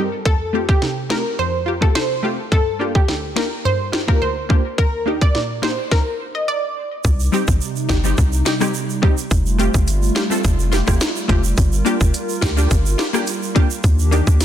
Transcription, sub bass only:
7.05 C2
7.48 A1
7.89 G1
8.18 C2
9.31 F1
9.74 G1
10.44 F1
10.88 F1
11.29 F1
11.58 G1
12.01 F1
12.42 D2
12.71 G1
13.84 D#2
14.27 D#2

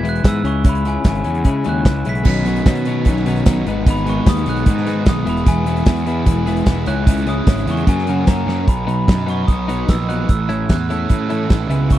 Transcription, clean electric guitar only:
0.03 E3 G#3 B3 E4
0.23 E3 G#3 B3 E4
0.44 C#3 G#3 C#4 E4
0.64 C#3 G#3 C#4 E4
0.85 C#3 G#3 C#4 E4
1.04 C#3 G#3 C#4 E4
1.24 C#3 G#3 C#4 E4
1.44 C#3 G#3 C#4 E4
1.65 C#3 G#3 C#4 E4
1.85 C#3 G#3 C#4 E4
2.05 C#3 G#3 C#4 E4
2.25 B2 D#3 F#3 C#4 D#4
2.46 B2 D#3 F#3 C#4 D#4
2.66 B2 D#3 F#3 C#4 D#4
2.85 B2 D#3 F#3 C#4 D#4
3.06 B2 D#3 F#3 C#4 D#4
3.26 B2 D#3 F#3 C#4 D#4
3.45 B2 D#3 F#3 C#4 D#4
3.66 G#2 D#3 G#3 B3 D#4
3.86 G#2 D#3 G#3 B3 D#4
4.05 G#2 D#3 G#3 B3 D#4
4.25 G#2 D#3 G#3 B3 D#4
4.46 G#2 D#3 G#3 B3 D#4
4.65 G#2 D#3 G#3 B3 D#4
4.85 G#2 D#3 G#3 B3 D#4
5.05 G#2 D#3 G#3 B3 D#4
5.25 E3 G#3 B3 E4
5.46 E3 G#3 B3 E4
5.66 E3 G#3 B3 E4
5.86 E3 G#3 B3 E4
6.06 E3 G#3 B3 E4
6.25 E3 G#3 B3 E4
6.46 E3 G#3 B3 E4
6.66 E3 G#3 B3 E4
6.87 C#3 G#3 C#4 E4
7.06 C#3 G#3 C#4 E4
7.26 C#3 G#3 C#4 E4
7.47 C#3 G#3 C#4 E4
7.67 C#3 G#3 C#4 E4
7.86 F#2 C#3 F#3 A#3 C#4
8.07 F#2 C#3 F#3 A#3 C#4
8.27 F#2 C#3 F#3 A#3 C#4
8.47 F#2 C#3 F#3 A#3 C#4
8.87 B2 F#3 B3 D#4
9.26 B2 F#3 B3 D#4
9.68 B2 F#3 B3 D#4
10.09 B2 F#3 B3 D#4
10.49 E3 A3 C#4 E4
10.90 E3 A3 C#4 E4
11.30 E3 A3 C#4 E4
11.70 C#3 G#3 B3 E4

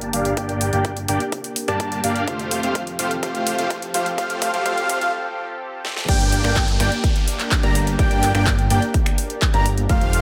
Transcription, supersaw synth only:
Already playing: A#3 D4 G4 D5 A5
0.13 A#3 D4 G4 D5 F5
0.37 A#3 D4 G4 D5 G5
0.73 A#3 D4 G4 D5 G5
1.08 A#3 D4 G4 D5 G5
1.68 A#3 D4 G4 D5 A5
2.04 A#3 D4 G4 D5 F5
2.28 A3 F4 G4 C5 F5
2.63 A3 F4 G4 C5 F5
2.99 A3 F4 G4 C5 F5
3.23 A3 F4 G4 C5 F5
3.58 A3 F4 G4 C5 F5
3.94 A3 F4 G4 C5 F5
4.18 A3 F4 G4 C5 F5
4.54 A3 F4 G4 C5 F5
4.66 A3 F4 G4 C5 F5
5.01 A3 F4 G4 C5 F5
6.09 A#3 D4 G4 D5 G5
6.44 A#3 D4 G4 D5 G5
6.80 A#3 D4 G4 D5 G5
7.63 A#3 D4 G4 D5 A#5
7.99 A#3 D4 G4 D5 G5
8.35 A#3 D4 G4 D5 G5
8.70 A#3 D4 G4 D5 G5
9.54 A#3 D4 G4 D5 A#5
9.90 A3 F4 G4 C5 F5

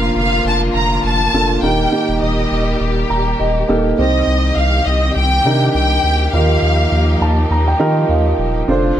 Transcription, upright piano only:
Already playing: A#3 D4 F4 A#4
1.34 A#3 D4 F4 A4
1.63 D#3 A#3 D#4 G4 A#4
1.92 A#3 D#4 G4 A#4
3.10 A#5
3.39 D#5
3.68 A#3 D#4 G4 A4
3.98 C3 C4 D#4 G4 C5
5.46 D4 D#4 G4 A#4
6.34 D#3 D#4 F4 G4 A#4
7.22 A5
7.51 A#5
7.68 G5
7.79 D#4 F4 G4 A#4
8.10 F5
8.27 D#5
8.68 D4 F4 A4 C5

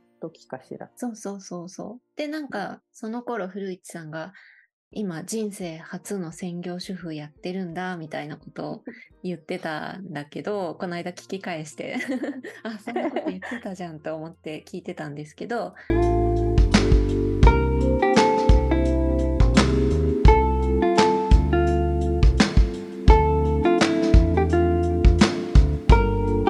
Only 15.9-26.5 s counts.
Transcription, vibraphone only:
Already playing: A#3 D4 F4 G4 A4
16.70 B3 D4 F4 G4
16.74 A4
17.42 A#3 C4 D4 E4 G4
17.77 A#3 C4 D4 E4 C5
19.52 A#3 C4 D#4 E4
19.57 G4
19.63 G#4
20.24 G3 C4 E4 F4
20.59 G3 C4 E4 F4 A4
23.06 F3 C4 D4 E4 A4
23.42 A3 C4 D4 E4 A4
25.88 G3 A#3 D4 F4
25.92 A4
26.23 G3 A#3 D4 F4
26.28 A4

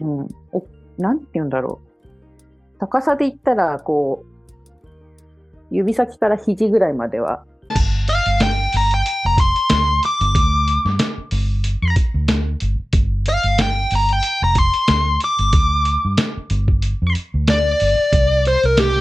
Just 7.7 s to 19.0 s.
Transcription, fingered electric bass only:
7.76 G1
8.26 G1
8.74 G1
9.25 F1
9.72 D2
10.21 G1
10.35 D2
10.85 G2
11.18 muted fingered electric bass stroke
11.32 G1
11.82 F2
11.96 muted fingered electric bass stroke
12.14 D2
12.62 G1
12.79 muted fingered electric bass stroke
12.93 G1
13.44 G1
13.92 G1
14.42 F1
14.89 D2
15.39 G1
15.53 D2
16.05 G2
16.37 muted fingered electric bass stroke
16.51 G1
17.02 F2
17.16 muted fingered electric bass stroke
17.34 D2
17.81 G1
17.99 muted fingered electric bass stroke
18.13 C2
18.64 C2

